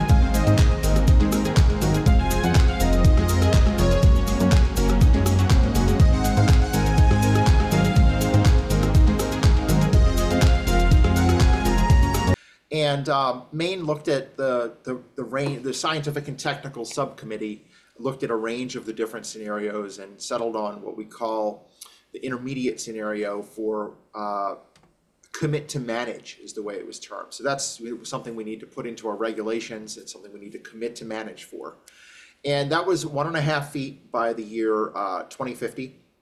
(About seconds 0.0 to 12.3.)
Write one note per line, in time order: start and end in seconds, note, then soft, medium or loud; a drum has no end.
0.00 2.02 D#3 medium
0.00 2.02 C4 medium
0.00 0.12 G#5 loud
0.09 0.41 G#1 loud
0.09 0.44 G#3 medium
0.09 0.14 G#3 medium
0.09 2.04 A#3 medium
0.09 0.44 C4 medium
0.09 0.44 D#4 medium
0.09 0.14 G#4 medium
0.09 0.44 C5 loud
0.09 0.35 F5 loud
0.09 kick loud
0.09 closed hi-hat medium
0.09 ride medium
0.09 cabasa medium
0.22 0.30 C4 medium
0.22 0.30 C5 medium
0.34 0.46 G#3 medium
0.34 0.46 G#4 medium
0.34 1.04 D#5 medium
0.34 open hi-hat loud
0.34 cabasa loud
0.47 0.56 G#2 loud
0.47 0.70 G#3 medium
0.47 0.70 C4 medium
0.47 0.70 D#4 medium
0.47 0.70 C5 medium
0.47 closed hi-hat medium
0.47 cabasa soft
0.58 0.67 G#4 loud
0.58 0.67 G#5 medium
0.58 kick loud
0.58 clap loud
0.58 closed hi-hat medium
0.58 ride medium
0.58 cabasa medium
0.71 closed hi-hat soft
0.83 1.15 G#1 loud
0.83 0.98 G#3 medium
0.83 0.98 C4 medium
0.83 0.98 D#4 medium
0.83 0.98 A#4 loud
0.83 open hi-hat loud
0.83 cabasa medium
0.96 cross-stick medium
0.96 closed hi-hat medium
0.96 cabasa soft
1.07 1.30 G#3 medium
1.07 1.30 C4 medium
1.07 1.30 D#4 medium
1.07 1.13 D#4 medium
1.07 1.30 C5 medium
1.07 1.13 D#5 medium
1.07 kick loud
1.07 closed hi-hat medium
1.07 ride medium
1.07 cabasa medium
1.21 1.52 G#2 medium
1.21 1.28 G#3 loud
1.21 1.28 G#4 medium
1.21 clap soft
1.21 closed hi-hat soft
1.32 1.67 G#3 medium
1.32 1.67 C4 medium
1.32 1.67 D#4 medium
1.32 1.67 A#4 medium
1.32 cross-stick medium
1.32 open hi-hat loud
1.32 cabasa loud
1.45 1.50 G#4 medium
1.45 1.50 G#5 medium
1.45 closed hi-hat medium
1.45 cabasa soft
1.57 1.66 G#1 medium
1.57 1.62 G#4 medium
1.57 1.62 G#5 medium
1.57 kick loud
1.57 clap loud
1.57 closed hi-hat medium
1.57 ride medium
1.57 cabasa medium
1.70 1.80 G#3 medium
1.70 1.81 G#3 medium
1.70 1.80 C4 medium
1.70 1.80 D#4 medium
1.70 1.81 G#4 medium
1.70 1.80 F5 loud
1.70 closed hi-hat soft
1.82 2.00 G#1 loud
1.82 1.90 F#3 medium
1.82 1.97 G#3 loud
1.82 1.97 C4 medium
1.82 1.97 D#4 medium
1.82 1.90 F#4 medium
1.82 1.97 A#4 loud
1.82 open hi-hat loud
1.82 cabasa medium
1.94 2.02 G#4 medium
1.94 2.02 G#5 medium
1.94 closed hi-hat medium
1.94 cabasa soft
2.06 2.38 F1 loud
2.06 4.01 F3 medium
2.06 2.41 G#3 medium
2.06 4.01 G#3 medium
2.06 2.11 G#3 medium
2.06 2.41 C4 medium
2.06 4.01 C4 medium
2.06 2.41 F4 medium
2.06 2.11 G#4 medium
2.06 2.41 C5 loud
2.06 2.19 F5 loud
2.06 kick loud
2.06 closed hi-hat medium
2.06 ride medium
2.06 cabasa medium
2.19 2.26 C4 medium
2.19 2.26 C5 medium
2.19 2.44 G#5 loud
2.31 2.43 G#3 medium
2.31 2.43 G#4 medium
2.31 open hi-hat loud
2.31 cabasa loud
2.44 2.52 F2 loud
2.44 2.67 G#3 medium
2.44 2.67 C4 medium
2.44 2.67 F4 medium
2.44 2.67 C5 loud
2.44 2.66 F#5 loud
2.44 closed hi-hat medium
2.44 cabasa soft
2.55 2.63 G#4 loud
2.55 2.63 G#5 medium
2.55 kick loud
2.55 clap loud
2.55 closed hi-hat medium
2.55 ride medium
2.55 cabasa medium
2.68 2.80 F5 loud
2.68 closed hi-hat soft
2.80 3.12 F1 medium
2.80 2.95 G#3 loud
2.80 2.95 C4 medium
2.80 2.95 F4 medium
2.80 2.95 A#4 loud
2.80 3.81 D#5 loud
2.80 open hi-hat loud
2.80 cabasa medium
2.93 closed hi-hat medium
2.93 cabasa soft
3.05 3.27 G#3 medium
3.05 3.27 C4 medium
3.05 3.09 D#4 medium
3.05 3.27 F4 medium
3.05 3.27 C5 medium
3.05 3.09 D#5 medium
3.05 kick loud
3.05 closed hi-hat medium
3.05 ride medium
3.05 cabasa medium
3.17 3.49 F2 medium
3.17 3.25 G#3 loud
3.17 3.25 G#4 medium
3.17 cross-stick medium
3.17 closed hi-hat soft
3.29 3.64 G#3 medium
3.29 3.63 C4 medium
3.29 3.64 F4 medium
3.29 3.64 A#4 medium
3.29 open hi-hat loud
3.29 cabasa loud
3.42 3.46 G#4 medium
3.42 3.46 G#5 medium
3.42 cross-stick medium
3.42 closed hi-hat medium
3.42 cabasa soft
3.54 3.63 F1 medium
3.54 3.59 G#4 medium
3.54 3.59 G#5 medium
3.54 kick loud
3.54 clap loud
3.54 closed hi-hat medium
3.54 ride medium
3.54 cabasa medium
3.67 3.77 G#3 medium
3.67 3.77 C4 medium
3.67 3.77 F4 medium
3.67 3.77 G#4 medium
3.67 3.77 F5 loud
3.67 cross-stick medium
3.67 clap soft
3.67 closed hi-hat soft
3.78 3.97 F1 loud
3.78 3.86 F3 medium
3.78 3.93 G#3 loud
3.78 3.93 C4 medium
3.78 3.93 F4 medium
3.78 3.86 F4 medium
3.78 3.93 A#4 loud
3.78 4.48 C#5 medium
3.78 open hi-hat loud
3.78 cabasa medium
3.91 3.98 G#4 medium
3.91 3.98 G#5 medium
3.91 closed hi-hat medium
3.91 cabasa soft
4.03 4.35 F#1 loud
4.03 5.98 F#3 medium
4.03 4.08 G#3 medium
4.03 4.37 A#3 medium
4.03 5.98 A#3 medium
4.03 5.98 C#4 medium
4.03 4.37 C#4 medium
4.03 4.37 F#4 medium
4.03 4.08 G#4 medium
4.03 4.37 C#5 loud
4.03 kick loud
4.03 closed hi-hat medium
4.03 ride medium
4.03 cabasa medium
4.16 4.23 C#4 medium
4.16 4.23 C#5 medium
4.16 cabasa soft
4.27 4.39 G#3 medium
4.27 4.39 G#4 medium
4.27 open hi-hat loud
4.27 cabasa medium
4.40 4.49 F#2 loud
4.40 4.63 A#3 medium
4.40 4.63 C#4 medium
4.40 4.63 F#4 medium
4.40 4.63 C#5 loud
4.40 closed hi-hat medium
4.40 cabasa soft
4.52 4.60 G#4 loud
4.52 4.60 G#5 medium
4.52 kick loud
4.52 clap loud
4.52 closed hi-hat medium
4.52 ride medium
4.52 cabasa medium
4.65 closed hi-hat soft
4.76 5.09 F#1 medium
4.76 4.92 A#3 loud
4.76 4.92 C#4 medium
4.76 4.92 F#4 medium
4.76 4.92 A#4 loud
4.76 open hi-hat loud
4.76 cabasa medium
4.88 cross-stick medium
4.88 closed hi-hat soft
4.88 cabasa soft
5.01 5.24 A#3 medium
5.01 5.24 C#4 medium
5.01 5.06 D#4 medium
5.01 5.24 F#4 medium
5.01 5.24 C#5 medium
5.01 5.06 D#5 medium
5.01 kick loud
5.01 closed hi-hat medium
5.01 ride medium
5.01 cabasa medium
5.14 5.45 F#2 medium
5.14 5.21 G#3 loud
5.14 5.21 G#4 medium
5.14 clap soft
5.14 closed hi-hat soft
5.26 cross-stick medium
5.26 open hi-hat loud
5.26 cabasa loud
5.39 5.46 F#3 medium
5.39 5.59 A#3 medium
5.39 5.59 C#4 medium
5.39 5.59 F#4 medium
5.39 5.46 F#4 medium
5.39 5.59 F#5 medium
5.39 closed hi-hat soft
5.39 cabasa soft
5.50 5.60 F#1 medium
5.50 5.62 C4 medium
5.50 5.62 C5 medium
5.50 kick loud
5.50 clap loud
5.50 closed hi-hat medium
5.50 ride medium
5.50 cabasa medium
5.63 5.68 G#2 medium
5.63 5.68 G#3 medium
5.63 5.72 A#3 loud
5.63 5.72 C#4 medium
5.63 5.72 F#4 medium
5.63 5.72 D#5 loud
5.63 closed hi-hat soft
5.75 5.93 F#1 loud
5.75 5.87 G#3 medium
5.75 5.97 A#3 medium
5.75 5.97 C#4 medium
5.75 5.97 F#4 medium
5.75 5.87 G#4 medium
5.75 5.97 F#5 loud
5.75 open hi-hat loud
5.75 cabasa loud
5.88 5.99 G#3 medium
5.88 5.99 G#4 medium
5.88 closed hi-hat soft
5.88 cabasa soft
6.00 6.32 G#1 loud
6.00 9.89 D#3 medium
6.00 7.94 G#3 medium
6.00 6.34 G#3 medium
6.00 6.04 G#3 medium
6.00 9.89 C4 medium
6.00 6.34 C4 medium
6.00 6.34 D#4 medium
6.00 6.04 G#4 medium
6.00 6.34 C5 loud
6.00 6.13 D#5 loud
6.00 kick loud
6.00 closed hi-hat medium
6.00 ride medium
6.00 cabasa soft
6.13 6.20 C4 medium
6.13 6.20 C5 medium
6.13 6.38 F#5 loud
6.24 6.36 G#3 medium
6.24 6.36 G#4 medium
6.24 open hi-hat loud
6.24 cabasa medium
6.37 6.46 G#2 loud
6.37 6.60 G#3 medium
6.37 6.60 C4 medium
6.37 6.60 D#4 medium
6.37 6.60 C5 loud
6.37 6.48 F5 loud
6.37 closed hi-hat medium
6.37 cabasa soft
6.49 6.57 G#4 loud
6.49 6.57 G#5 medium
6.49 kick loud
6.49 clap loud
6.49 closed hi-hat medium
6.49 ride medium
6.49 cabasa soft
6.62 6.74 F#5 loud
6.62 closed hi-hat soft
6.73 7.05 G#1 loud
6.73 6.88 G#3 medium
6.73 6.88 C4 medium
6.73 6.88 D#4 medium
6.73 6.88 A#4 loud
6.73 7.75 G#5 loud
6.73 open hi-hat loud
6.73 cabasa medium
6.86 closed hi-hat soft
6.86 cabasa soft
6.98 7.20 G#3 medium
6.98 7.20 C4 medium
6.98 7.03 D#4 medium
6.98 7.20 D#4 medium
6.98 7.20 C5 medium
6.98 7.03 D#5 medium
6.98 kick loud
6.98 closed hi-hat medium
6.98 ride medium
6.98 cabasa medium
7.11 7.42 G#2 medium
7.11 7.18 G#3 loud
7.11 7.18 G#4 medium
7.11 cross-stick medium
7.11 closed hi-hat soft
7.22 7.57 G#3 medium
7.22 7.57 C4 medium
7.22 7.57 D#4 medium
7.22 7.57 A#4 medium
7.22 open hi-hat loud
7.22 cabasa medium
7.35 7.40 G#4 medium
7.35 7.40 G#5 medium
7.35 cross-stick medium
7.35 closed hi-hat medium
7.35 cabasa soft
7.47 7.57 G#1 medium
7.47 7.52 G#4 medium
7.47 7.52 G#5 medium
7.47 kick loud
7.47 clap loud
7.47 closed hi-hat medium
7.47 ride medium
7.47 cabasa medium
7.60 7.70 G#3 medium
7.60 7.71 G#3 medium
7.60 7.70 C4 medium
7.60 7.70 D#4 medium
7.60 7.71 G#4 medium
7.60 7.70 F5 loud
7.60 cross-stick medium
7.60 clap soft
7.60 closed hi-hat soft
7.71 7.90 G#1 loud
7.71 7.80 F#3 medium
7.71 7.87 G#3 loud
7.71 7.87 C4 medium
7.71 7.87 D#4 medium
7.71 7.80 F#4 medium
7.71 7.87 A#4 loud
7.71 8.42 F5 loud
7.71 open hi-hat loud
7.71 cabasa medium
7.84 7.92 G#4 medium
7.84 7.92 G#5 medium
7.84 closed hi-hat soft
7.84 cabasa soft
7.95 8.28 G#1 loud
7.95 8.31 G#3 medium
7.95 8.01 G#3 medium
7.95 9.91 A#3 medium
7.95 8.31 C4 medium
7.95 8.31 D#4 medium
7.95 8.01 G#4 medium
7.95 8.31 C5 loud
7.95 kick loud
7.95 closed hi-hat medium
7.95 ride medium
7.95 cabasa medium
8.09 8.16 C4 medium
8.09 8.16 C5 medium
8.21 8.33 G#3 medium
8.21 8.33 G#4 medium
8.21 open hi-hat loud
8.21 cabasa medium
8.34 8.42 G#2 loud
8.34 8.57 G#3 medium
8.34 8.57 C4 medium
8.34 8.57 D#4 medium
8.34 8.57 C5 loud
8.34 closed hi-hat medium
8.34 cabasa soft
8.46 8.53 G#4 loud
8.46 8.53 G#5 medium
8.46 kick loud
8.46 clap loud
8.46 closed hi-hat medium
8.46 ride medium
8.46 cabasa medium
8.58 closed hi-hat soft
8.70 9.02 G#1 medium
8.70 8.85 G#3 loud
8.70 8.85 C4 medium
8.70 8.85 D#4 medium
8.70 8.85 A#4 loud
8.70 open hi-hat loud
8.70 cabasa medium
8.83 cross-stick medium
8.83 closed hi-hat medium
8.83 cabasa soft
8.95 9.17 G#3 medium
8.95 9.17 C4 medium
8.95 9.17 D#4 medium
8.95 8.99 D#4 medium
8.95 9.17 C5 medium
8.95 8.99 D#5 medium
8.95 kick loud
8.95 closed hi-hat medium
8.95 ride medium
8.95 cabasa medium
9.07 9.39 G#2 medium
9.07 9.15 G#3 loud
9.07 9.15 G#4 medium
9.07 clap soft
9.07 closed hi-hat soft
9.19 9.54 G#3 medium
9.19 9.54 C4 medium
9.19 9.54 D#4 medium
9.19 9.54 A#4 medium
9.19 cross-stick medium
9.19 open hi-hat loud
9.19 cabasa medium
9.32 9.37 G#4 medium
9.32 9.37 G#5 medium
9.32 closed hi-hat medium
9.32 cabasa soft
9.44 9.53 G#1 medium
9.44 9.49 G#4 medium
9.44 9.49 G#5 medium
9.44 kick loud
9.44 clap loud
9.44 closed hi-hat medium
9.44 ride medium
9.44 cabasa soft
9.57 9.67 G#3 medium
9.57 9.68 G#3 medium
9.57 9.67 C4 medium
9.57 9.67 D#4 medium
9.57 9.68 G#4 medium
9.57 9.67 F5 loud
9.57 closed hi-hat soft
9.68 9.87 G#1 loud
9.68 9.76 F#3 medium
9.68 9.83 G#3 loud
9.68 9.83 C4 medium
9.68 9.83 D#4 medium
9.68 9.76 F#4 medium
9.68 9.83 A#4 loud
9.68 open hi-hat loud
9.68 cabasa loud
9.81 9.89 G#4 medium
9.81 9.89 G#5 medium
9.81 closed hi-hat medium
9.81 cabasa soft
9.93 10.25 F1 loud
9.93 11.88 F3 medium
9.93 11.88 G#3 medium
9.93 10.27 G#3 medium
9.93 9.98 G#3 medium
9.93 11.88 C4 medium
9.93 10.27 C4 medium
9.93 10.27 F4 medium
9.93 9.98 G#4 medium
9.93 10.27 C5 loud
9.93 10.05 D#5 medium
9.93 kick loud
9.93 closed hi-hat medium
9.93 ride medium
9.93 cabasa soft
10.06 10.13 C4 medium
10.06 10.13 C5 medium
10.06 10.31 D#5 medium
10.17 10.30 G#3 medium
10.17 10.30 G#4 medium
10.17 open hi-hat loud
10.17 cabasa medium
10.30 10.39 F2 loud
10.30 10.54 G#3 medium
10.30 10.54 C4 medium
10.30 10.54 F4 medium
10.30 10.54 C5 loud
10.30 10.66 F5 loud
10.30 closed hi-hat medium
10.30 cabasa soft
10.42 10.50 G#4 loud
10.42 10.50 G#5 medium
10.42 kick loud
10.42 clap loud
10.42 closed hi-hat medium
10.42 ride medium
10.42 cabasa soft
10.55 closed hi-hat soft
10.67 10.99 F1 medium
10.67 10.82 G#3 loud
10.67 10.82 C4 medium
10.67 10.82 F4 medium
10.67 10.82 A#4 loud
10.67 11.18 F5 loud
10.67 open hi-hat loud
10.67 cabasa medium
10.79 closed hi-hat medium
10.79 cabasa soft
10.91 11.14 G#3 medium
10.91 11.14 C4 medium
10.91 10.96 D#4 medium
10.91 11.14 F4 medium
10.91 11.14 C5 medium
10.91 10.96 D#5 medium
10.91 kick loud
10.91 closed hi-hat medium
10.91 ride medium
10.91 cabasa medium
11.04 11.36 F2 medium
11.04 11.12 G#3 loud
11.04 11.12 G#4 medium
11.04 cross-stick medium
11.04 closed hi-hat soft
11.16 11.50 G#3 medium
11.16 11.50 C4 medium
11.16 11.50 F4 medium
11.16 11.50 A#4 medium
11.16 11.41 F#5 loud
11.16 open hi-hat loud
11.16 cabasa medium
11.29 11.33 G#4 medium
11.29 11.33 G#5 medium
11.29 cross-stick medium
11.29 closed hi-hat medium
11.29 cabasa soft
11.40 11.50 F1 medium
11.40 11.45 G#4 medium
11.40 11.45 G#5 medium
11.40 11.64 G#5 loud
11.40 kick loud
11.40 clap loud
11.40 closed hi-hat medium
11.40 ride medium
11.40 cabasa soft
11.53 11.63 G#3 medium
11.53 11.64 G#3 medium
11.53 11.63 C4 medium
11.53 11.63 F4 medium
11.53 11.64 G#4 medium
11.53 11.63 F5 loud
11.53 cross-stick medium
11.53 clap soft
11.53 closed hi-hat soft
11.65 11.84 F1 loud
11.65 11.73 F3 medium
11.65 11.80 G#3 loud
11.65 11.80 C4 medium
11.65 11.80 F4 medium
11.65 11.73 F4 medium
11.65 11.80 A#4 loud
11.65 12.34 A#5 loud
11.65 open hi-hat loud
11.65 cabasa medium
11.78 11.85 G#4 medium
11.78 11.85 G#5 medium
11.78 closed hi-hat medium
11.78 cabasa soft
11.90 12.22 F#1 loud
11.90 12.34 F#3 medium
11.90 11.95 G#3 medium
11.90 12.34 A#3 medium
11.90 12.24 A#3 medium
11.90 12.34 C#4 medium
11.90 12.24 C#4 medium
11.90 12.24 F#4 medium
11.90 11.95 G#4 medium
11.90 12.24 C#5 loud
11.90 kick loud
11.90 closed hi-hat medium
11.90 ride medium
11.90 cabasa soft
12.03 12.10 C#4 medium
12.03 12.10 C#5 medium
12.03 closed hi-hat soft
12.03 cabasa soft
12.14 12.26 G#3 medium
12.14 12.26 G#4 medium
12.14 cross-stick medium
12.14 open hi-hat loud
12.14 cabasa medium
12.27 12.34 F#2 loud
12.27 12.34 A#3 medium
12.27 12.34 C#4 medium
12.27 12.34 F#4 medium
12.27 12.34 C#5 loud
12.27 closed hi-hat medium
12.27 cabasa soft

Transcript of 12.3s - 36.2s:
And um, Maine looked at the the the, range, the scientific and technical subcommittee looked at a range of the different scenarios and settled on what we call the intermediate scenario for uh, commit to manage is the way it was termed. So that's something we need to put into our regulations. It's something we need to commit to manage for. And that was one and a half feet by the year uh, 2050